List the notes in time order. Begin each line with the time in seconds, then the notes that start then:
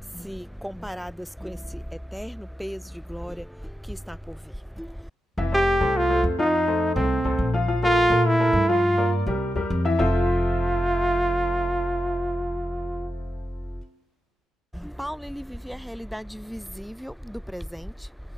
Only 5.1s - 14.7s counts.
5.38 F1 E3 E4 E5
5.52 A3 G4 A4 C5
5.80 C2 A3 A4 C5
5.97 F4
6.10 A3 A4 C5
6.24 F2
6.38 F3 D#4 F4 F5
6.67 A3 A4 C5
6.96 C2 A3 C4 A4 C5
7.24 C2 A3 A4 C5
7.39 A#1
7.54 F3 F4 F5
7.68 F3 F4 F5
7.83 A3 F4 A4 A#4
8.10 A#2 A3 A4 A#4
8.27 E4
8.40 A3 A4 A#4
8.53 G2
8.69 F3 F4 F5
8.97 A#3 A#4 D5
9.27 C2 G3 G4 A#4
9.55 E2 G3 G4 A#4
9.70 F2
9.85 E3 E4 E5
9.99 F1 F3 C4 F4 A4 C5 E5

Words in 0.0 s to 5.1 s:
se comparadas com esse eterno peso de glória que está por vir.